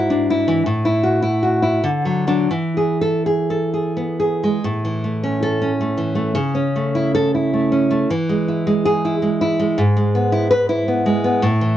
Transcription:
Already playing: G#2 E4 F#4
0.10 D4
0.30 E4
0.48 E3
0.66 A2
0.85 E4
1.03 F#4
1.22 E4
1.43 F#4
1.62 E4
1.84 D3
2.05 F#3
2.27 F#3 D4
2.51 E3
2.77 G#4
3.01 A4
3.26 G#4
3.50 A4
3.74 G#4
3.97 B3
4.20 G#4
4.44 G#3
4.65 A2
4.85 E3
5.04 A3
5.24 C#4
5.42 A4
5.62 C#4
5.81 A3
5.97 E3
6.15 A3
6.35 C#3
6.55 C#4
6.76 A3
6.95 E4
7.15 A4
7.35 E4
7.54 A3
7.72 C#4
7.91 A3
8.10 E3
8.29 G#3
8.48 E4
8.67 G#3
8.86 G#4
9.05 E4
9.22 G#3
9.41 E4
9.60 G#3
9.78 G#2
9.96 G#3
10.15 B3
10.32 E4
10.50 B4
10.69 E4
10.88 B3
11.06 G#3
11.24 B3
11.42 A2
11.61 E3

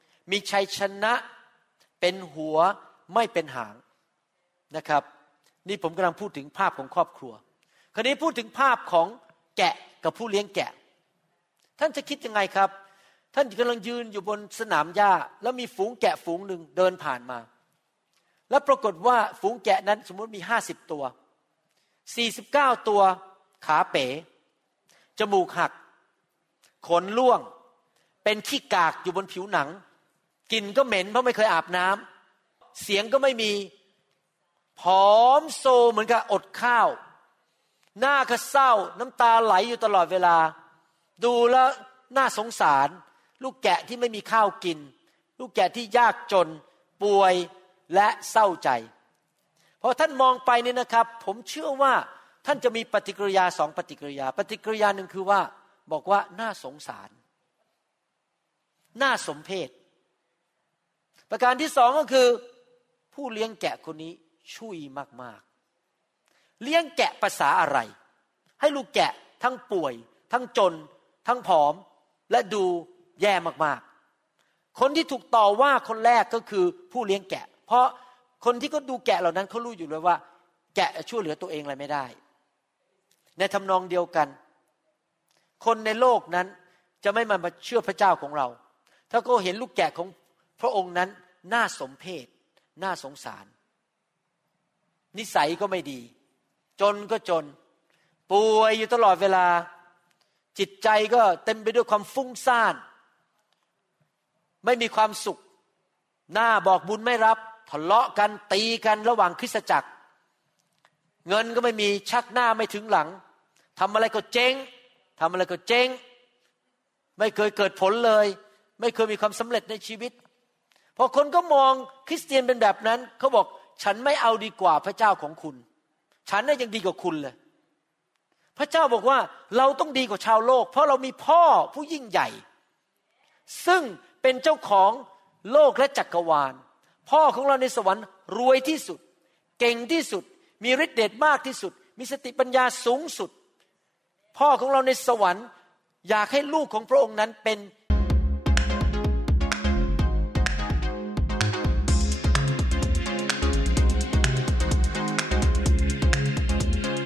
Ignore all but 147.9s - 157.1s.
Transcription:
Already playing: G#3 C#4 F4 C5
147.99 C2
148.10 C#2, kick
148.46 C#2 G#3 C#4 F4 C5, kick
148.57 C2, finger snap
148.69 G#3 C#4 F4 C5
148.81 G#1, kick
148.93 G#3 C#4 F4 G#4
149.04 kick
149.28 C#2, kick
149.40 G#3 C#4 F4 C#5
149.52 finger snap
149.64 C#2 G#3 C#4 F4 C5
149.75 F1
149.88 F#1
149.99 G#1 G#3 D#4 F#4 C5, kick
150.35 G#1 G#3 D#4 F#4 C5, kick
150.46 F#1, finger snap
150.59 G#3 D#4 F#4 G#4
150.70 G#1, kick
150.82 G#3 D#4 F#4 C5
151.17 G#1, kick
151.29 G#3 D#4 F#4 C5
151.41 G#2, finger snap
151.53 G#3 D#4 F#4 C5
151.64 G#1, kick
151.77 C2
151.88 C#2 C#3 G#3 C4 C#4 F4 C5, kick, closed hi-hat, crash
152.01 closed hi-hat
152.12 closed hi-hat
152.24 C#2 G#3 C#4 F4 C5, kick, closed hi-hat
152.35 C#3, finger snap, closed hi-hat
152.48 closed hi-hat
152.59 kick, closed hi-hat
152.71 C#2 G#3 C#4 F4 C5, closed hi-hat
152.82 D#2, kick, closed hi-hat
152.95 closed hi-hat
153.06 G#3 C#4 F4 C5, closed hi-hat
153.19 closed hi-hat
153.30 finger snap, closed hi-hat
153.42 C#2 G#3 C#4 F4 G#4, closed hi-hat
153.53 G#1, closed hi-hat
153.66 A#1, closed hi-hat
153.77 C2 D#3 G#3 D#4 F#4 C5, kick, closed hi-hat
153.90 closed hi-hat
154.01 closed hi-hat
154.13 C2 G#3 D#4 F#4 C5, kick, closed hi-hat
154.24 C3, finger snap, closed hi-hat
154.37 closed hi-hat
154.48 kick, closed hi-hat
154.60 C2 G#3 D#4 F#4 C5, closed hi-hat
154.71 C2, kick, closed hi-hat
154.84 closed hi-hat
154.95 G#3 D#4 F#4 C5, closed hi-hat
155.08 closed hi-hat
155.19 finger snap, closed hi-hat
155.31 C2 G#3 D#4 F#4 C5, closed hi-hat
155.42 C#2 C#3 G#3 C#4 F4 C5, kick, closed hi-hat
155.55 C2, closed hi-hat
155.66 C#2, kick, closed hi-hat
155.79 closed hi-hat
155.90 closed hi-hat
156.02 C#2 G#3 C#4 F4 C5, kick, closed hi-hat
156.13 C#3, finger snap, closed hi-hat
156.26 closed hi-hat
156.37 kick, closed hi-hat
156.49 C#2 G#3 C#4 F4 C5, closed hi-hat
156.60 D#2, kick, closed hi-hat
156.73 closed hi-hat
156.84 G#3 C#4 F4 C5, closed hi-hat
156.97 closed hi-hat

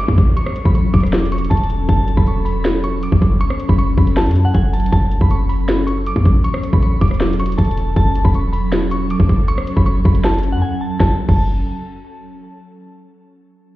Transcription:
Already playing: F#3 C#4 A4, downlifter
0.00 D6
0.08 F#2, kick
0.18 A1, kick, open hi-hat
0.37 C#6, closed hi-hat
0.46 cross-stick
0.56 closed hi-hat
0.65 A1 B5, kick
0.75 C#6, closed hi-hat
0.94 E1 D6, kick, closed hi-hat, open hi-hat
1.00 cross-stick, closed hi-hat
1.06 closed hi-hat
1.13 snare, closed hi-hat
1.19 closed hi-hat
1.25 closed hi-hat
1.32 C#6, closed hi-hat
1.38 closed hi-hat
1.45 closed hi-hat
1.50 E1 A5, kick, closed hi-hat
1.57 closed hi-hat
1.63 closed hi-hat
1.70 closed hi-hat
1.89 F#1 A5, kick, closed hi-hat
2.08 closed hi-hat
2.17 E1 B5, kick
2.27 C#6, closed hi-hat
2.45 B5, open hi-hat
2.65 snare, closed hi-hat
2.84 C#6, closed hi-hat
3.03 D6, closed hi-hat
3.12 F#1, kick
3.22 F#1, kick, open hi-hat
3.41 C#6, closed hi-hat
3.50 cross-stick
3.60 closed hi-hat
3.69 F#1 B5, kick
3.78 C#6, closed hi-hat
3.98 F#1 B5, kick, closed hi-hat
4.07 closed hi-hat
4.17 A5, snare, closed hi-hat
4.21 closed hi-hat
4.26 F#2, closed hi-hat
4.31 closed hi-hat
4.36 closed hi-hat
4.45 F#5
4.54 F#1 G#5, kick, closed hi-hat
4.73 A5, closed hi-hat, open hi-hat
4.80 closed hi-hat
4.86 closed hi-hat
4.92 F#1 F#3 A4 A5, kick, closed hi-hat
5.11 closed hi-hat
5.21 F#1 B5, kick
5.30 C#6, closed hi-hat
5.49 B5, open hi-hat
5.68 snare, closed hi-hat
5.87 C#6, closed hi-hat
6.06 D6, closed hi-hat
6.16 F#2, kick
6.25 A1, kick, open hi-hat
6.44 C#6, closed hi-hat
6.54 cross-stick
6.63 closed hi-hat
6.73 A1 B5, kick
6.82 C#6, closed hi-hat
7.01 E1 D6, kick, closed hi-hat, open hi-hat
7.08 cross-stick, closed hi-hat
7.14 closed hi-hat
7.20 snare, closed hi-hat
7.27 closed hi-hat
7.33 closed hi-hat
7.39 C#6, closed hi-hat
7.46 closed hi-hat
7.52 closed hi-hat
7.58 E1 A5, kick, closed hi-hat
7.65 closed hi-hat
7.71 closed hi-hat
7.77 closed hi-hat
7.96 F#1 C#4 A5, kick, closed hi-hat
8.15 closed hi-hat
8.25 E1 B5, kick
8.34 C#6, closed hi-hat
8.53 B5, open hi-hat
8.72 snare, closed hi-hat
8.91 C#6, closed hi-hat
9.10 D6, closed hi-hat
9.20 F#1, kick
9.29 F#1, kick, open hi-hat
9.48 C#6, closed hi-hat
9.58 cross-stick
9.67 closed hi-hat
9.76 F#1 B5, kick
9.86 C#6, closed hi-hat
10.05 F#1 B5, kick, closed hi-hat
10.15 closed hi-hat
10.24 A5, snare, closed hi-hat
10.29 closed hi-hat
10.34 closed hi-hat
10.38 closed hi-hat
10.43 closed hi-hat
10.52 F#2 F#5
10.62 G#5
10.81 A5
11.00 F#1 A5, kick, snare
11.29 F#1 A5, kick, crash

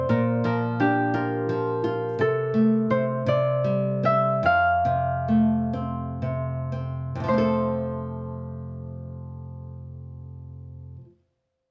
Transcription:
Already playing: A4 C5 D5
0.09 A#2 A#4
0.44 F3 A#4
0.80 D4 G4
1.14 F4 A#4
1.49 F3
1.84 F4
2.19 C3 A4
2.54 A3
2.90 C3 C5
3.26 C3 D5
3.64 G3
4.03 C4 E5
4.43 F2 F5
4.85 C3
5.28 A3
5.73 C4
6.22 C3
6.72 C4
7.15 F2
7.20 C3 F3
7.28 A3 C5
7.33 C4
7.38 A4

